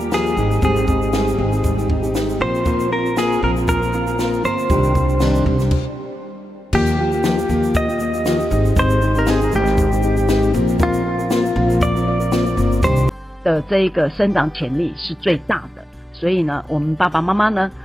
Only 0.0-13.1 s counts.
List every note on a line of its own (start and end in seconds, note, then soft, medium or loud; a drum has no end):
0.00 0.33 D#2 medium
0.00 0.36 G3 medium
0.00 0.11 A#3 soft
0.00 0.42 F4 medium
0.00 0.11 F4 soft
0.00 0.11 G4 medium
0.00 shaker medium
0.11 0.37 D#3 medium
0.11 0.36 F3 medium
0.11 0.37 A#3 medium
0.11 0.37 F4 medium
0.11 0.38 G4 medium
0.11 0.64 G#4 medium
0.11 snare loud
0.11 shaker medium
0.26 shaker soft
0.37 0.60 G#1 medium
0.37 0.61 G3 medium
0.37 0.61 G#3 medium
0.37 0.62 C4 medium
0.37 0.62 D#4 medium
0.37 0.63 G4 medium
0.37 shaker medium
0.51 shaker soft
0.62 1.35 G#1 medium
0.62 1.12 G3 medium
0.62 0.86 G#3 medium
0.62 0.87 C4 medium
0.62 0.88 D#4 medium
0.62 0.89 G4 medium
0.62 2.12 G#4 medium
0.62 kick loud
0.62 shaker medium
0.76 shaker medium
0.87 1.12 G#3 medium
0.87 1.12 C4 medium
0.87 1.13 D#4 medium
0.87 1.14 G4 medium
0.87 kick medium
0.87 shaker soft
1.02 shaker soft
1.13 1.63 G3 medium
1.13 1.37 G#3 medium
1.13 1.37 C4 medium
1.13 1.38 D#4 medium
1.13 1.39 G4 medium
1.13 snare loud
1.13 shaker medium
1.28 shaker soft
1.38 2.36 G#1 medium
1.38 1.52 G#3 medium
1.38 1.53 C4 medium
1.38 1.52 D#4 medium
1.38 1.51 G4 medium
1.52 1.79 C4 soft
1.52 1.78 D#4 soft
1.52 1.77 G4 soft
1.52 shaker soft
1.64 2.40 G3 medium
1.64 kick medium
1.64 shaker medium
1.78 1.89 C4 soft
1.78 1.89 D#4 medium
1.78 1.89 G4 medium
1.78 shaker soft
1.89 2.03 G#3 soft
1.89 2.04 C4 medium
1.89 2.03 D#4 medium
1.89 2.02 G4 medium
1.89 kick loud
2.03 2.14 C4 soft
2.03 2.15 D#4 medium
2.03 2.15 G4 medium
2.03 shaker medium
2.15 2.39 G#3 medium
2.15 2.39 C4 medium
2.15 2.41 D#4 medium
2.15 2.41 G4 medium
2.15 snare loud
2.15 shaker medium
2.29 shaker soft
2.40 3.38 A#1 medium
2.40 2.65 F3 medium
2.40 2.64 A#3 medium
2.40 2.65 C4 medium
2.40 2.65 F4 medium
2.40 2.66 A#4 medium
2.40 2.92 C5 loud
2.55 shaker soft
2.65 3.16 F3 medium
2.65 2.89 A#3 medium
2.65 2.90 C4 medium
2.65 2.91 F4 medium
2.65 2.92 A#4 medium
2.65 kick loud
2.65 shaker medium
2.80 shaker medium
2.90 3.15 A#3 medium
2.90 3.16 C4 medium
2.90 3.17 F4 medium
2.90 3.18 A#4 medium
2.90 3.17 A#4 medium
3.06 shaker soft
3.16 3.67 F3 medium
3.16 3.40 A#3 medium
3.16 3.41 C4 medium
3.16 3.42 F4 medium
3.16 3.43 G#4 medium
3.16 3.43 A#4 medium
3.16 snare loud
3.16 shaker medium
3.32 shaker soft
3.41 4.40 A#1 medium
3.41 3.56 A#3 medium
3.41 3.56 C4 medium
3.41 3.56 F4 medium
3.41 3.50 A#4 medium
3.41 3.55 A#4 medium
3.56 3.83 C4 soft
3.56 3.82 F4 soft
3.56 3.80 A#4 soft
3.56 shaker soft
3.68 4.69 F3 medium
3.68 4.45 A#4 medium
3.68 kick medium
3.68 shaker medium
3.82 3.93 C4 soft
3.82 3.94 F4 soft
3.82 3.93 A#4 medium
3.82 shaker soft
3.93 4.07 A#3 soft
3.93 4.08 C4 soft
3.93 4.07 F4 medium
3.93 4.06 A#4 soft
3.93 shaker medium
4.07 4.18 C4 soft
4.07 4.18 F4 soft
4.07 4.18 A#4 medium
4.07 shaker medium
4.18 4.43 A#3 medium
4.18 4.44 C4 medium
4.18 4.44 F4 medium
4.18 4.45 A#4 medium
4.18 snare medium
4.18 shaker medium
4.33 shaker soft
4.44 4.68 G1 medium
4.44 4.69 A#3 medium
4.44 4.69 C4 medium
4.44 4.70 F4 medium
4.44 4.71 A#4 medium
4.44 6.19 C5 medium
4.44 shaker medium
4.59 shaker soft
4.69 5.42 C2 medium
4.69 4.95 C3 medium
4.69 4.95 D#3 medium
4.69 4.93 G3 medium
4.69 4.94 C4 medium
4.69 4.95 D4 medium
4.69 4.96 G4 medium
4.69 kick loud
4.69 shaker medium
4.84 shaker medium
4.94 5.20 G3 medium
4.94 5.20 C4 medium
4.94 5.21 D4 medium
4.94 5.21 G4 medium
4.94 kick medium
4.94 shaker soft
5.09 shaker soft
5.20 5.46 C3 loud
5.20 5.46 D#3 medium
5.20 5.45 G3 loud
5.20 5.45 C4 medium
5.20 5.46 D4 loud
5.20 5.47 G4 loud
5.20 snare loud
5.20 shaker medium
5.35 shaker soft
5.46 5.70 C2 medium
5.46 5.60 G3 medium
5.46 5.60 C4 medium
5.46 5.59 D4 medium
5.46 5.58 G4 medium
5.46 kick medium
5.59 5.72 G3 soft
5.59 5.72 C4 soft
5.59 5.72 D4 medium
5.59 5.71 G4 medium
5.59 snare soft
5.59 shaker soft
5.71 kick loud
5.71 crash medium
6.73 7.46 D#2 loud
6.73 6.98 D#3 medium
6.73 6.97 F3 medium
6.73 6.98 A#3 loud
6.73 6.99 F4 loud
6.73 6.99 G4 loud
6.73 7.79 G4 medium
6.73 kick loud
6.73 crash loud
6.87 shaker medium
6.99 7.12 F3 medium
6.99 7.13 A#3 medium
6.99 7.12 F4 medium
6.99 7.11 G4 medium
7.12 7.24 A#3 soft
7.12 7.24 F4 medium
7.12 7.24 G4 medium
7.12 shaker soft
7.24 7.38 D#3 loud
7.24 7.38 F3 loud
7.24 7.38 A#3 medium
7.24 7.38 F4 loud
7.24 7.37 G4 loud
7.24 snare loud
7.24 shaker medium
7.38 7.49 A#3 soft
7.38 7.49 F4 soft
7.38 7.49 G4 medium
7.38 shaker medium
7.49 8.47 D#2 medium
7.49 7.89 F3 medium
7.49 7.89 A#3 medium
7.49 7.89 F4 medium
7.49 7.87 G4 medium
7.49 shaker medium
7.63 shaker soft
7.75 8.79 D#5 loud
7.75 kick loud
7.75 shaker medium
7.88 8.00 A#3 soft
7.88 8.01 F4 medium
7.88 8.00 G4 medium
7.88 shaker soft
8.00 8.14 F3 soft
8.00 8.15 A#3 medium
8.00 8.14 F4 medium
8.00 8.13 G4 medium
8.00 shaker medium
8.14 8.25 A#3 soft
8.14 8.26 F4 medium
8.14 8.25 G4 medium
8.14 shaker medium
8.26 8.40 D#3 medium
8.26 8.40 F3 medium
8.26 8.40 A#3 medium
8.26 8.39 F4 loud
8.26 8.38 G4 loud
8.26 snare loud
8.26 shaker medium
8.39 8.51 A#3 soft
8.39 8.51 F4 medium
8.39 8.51 G4 medium
8.39 shaker soft
8.50 8.74 G#1 medium
8.50 8.75 G#3 medium
8.50 8.75 C4 medium
8.50 8.76 D#4 medium
8.50 8.76 G4 medium
8.50 shaker medium
8.65 shaker soft
8.76 9.49 G#1 loud
8.76 9.00 G#3 medium
8.76 9.01 C4 medium
8.76 9.02 D#4 medium
8.76 9.02 G4 loud
8.76 9.18 C5 medium
8.76 kick loud
8.76 shaker medium
8.90 shaker medium
9.02 9.16 G#3 medium
9.02 9.16 C4 medium
9.02 9.16 D#4 medium
9.02 9.15 G4 medium
9.02 shaker soft
9.15 9.27 C4 medium
9.15 9.27 D#4 medium
9.15 9.27 G4 medium
9.15 9.30 A#4 medium
9.15 shaker soft
9.27 9.41 G#3 medium
9.27 9.42 C4 loud
9.27 9.41 D#4 loud
9.27 9.40 G4 loud
9.27 9.54 G#4 loud
9.27 snare loud
9.27 shaker medium
9.41 9.52 C4 soft
9.41 9.52 G4 soft
9.41 shaker soft
9.52 10.51 G#1 medium
9.52 9.92 G#3 medium
9.52 9.93 C4 medium
9.52 9.92 D#4 medium
9.52 9.91 G4 medium
9.52 10.52 G4 medium
9.52 shaker medium
9.66 snare soft
9.66 shaker soft
9.78 kick loud
9.78 shaker medium
9.92 10.03 C4 soft
9.92 10.04 D#4 medium
9.92 10.03 G4 medium
9.92 shaker medium
10.03 10.17 G#3 medium
10.03 10.18 C4 medium
10.03 10.17 D#4 medium
10.03 10.16 G4 medium
10.03 shaker medium
10.17 10.28 C4 medium
10.17 10.28 D#4 medium
10.17 10.29 G4 medium
10.17 shaker medium
10.28 10.53 G#3 loud
10.28 10.53 C4 loud
10.28 10.55 D#4 loud
10.28 10.55 G4 loud
10.28 snare loud
10.28 shaker medium
10.43 shaker soft
10.53 11.52 A#1 medium
10.53 10.78 A#3 medium
10.53 10.78 C4 medium
10.53 10.79 F4 medium
10.53 10.79 A#4 medium
10.53 shaker medium
10.68 shaker soft
10.79 11.03 A#3 medium
10.79 11.04 C4 medium
10.79 11.05 F4 medium
10.79 11.05 A#4 loud
10.79 kick loud
10.79 shaker medium
10.83 11.86 F4 medium
10.94 shaker medium
11.04 11.19 A#3 medium
11.04 11.18 F4 medium
11.04 11.17 A#4 medium
11.18 11.30 C4 soft
11.18 11.30 F4 soft
11.18 11.30 A#4 medium
11.18 shaker soft
11.30 11.45 A#3 medium
11.30 11.45 C4 loud
11.30 11.44 F4 loud
11.30 11.43 A#4 loud
11.30 snare loud
11.30 shaker medium
11.44 11.55 C4 soft
11.44 11.56 F4 medium
11.44 11.56 A#4 medium
11.44 shaker soft
11.55 12.54 A#1 loud
11.55 11.95 A#3 medium
11.55 11.96 C4 medium
11.55 11.95 F4 medium
11.55 11.94 A#4 medium
11.70 shaker medium
11.81 12.84 D5 loud
11.81 kick loud
11.81 shaker medium
11.95 12.06 C4 medium
11.95 12.07 F4 medium
11.95 12.07 A#4 medium
11.95 shaker soft
12.07 12.21 A#3 medium
12.07 12.21 C4 medium
12.07 12.20 F4 medium
12.07 12.19 A#4 medium
12.20 12.31 C4 soft
12.20 12.31 F4 medium
12.20 12.32 A#4 medium
12.20 shaker medium
12.32 12.46 A#3 loud
12.32 12.46 C4 medium
12.32 12.45 F4 loud
12.32 12.44 A#4 loud
12.32 snare loud
12.32 shaker medium
12.45 12.56 C4 medium
12.45 12.57 F4 medium
12.45 12.57 A#4 medium
12.45 shaker soft
12.57 12.81 G1 medium
12.57 12.83 A#3 medium
12.57 12.82 C4 medium
12.57 12.83 F4 medium
12.57 12.84 A#4 medium
12.57 shaker medium
12.72 shaker medium
12.82 13.09 C2 loud
12.82 13.08 C3 medium
12.82 13.08 D#3 medium
12.82 13.06 G3 loud
12.82 13.07 C4 loud
12.82 13.08 D4 medium
12.82 13.09 G4 loud
12.82 13.09 C5 medium
12.82 kick loud
12.82 shaker medium
12.96 shaker medium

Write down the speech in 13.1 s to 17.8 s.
的这一个生长潜力是最大的。所以呢，我们爸爸妈妈呢，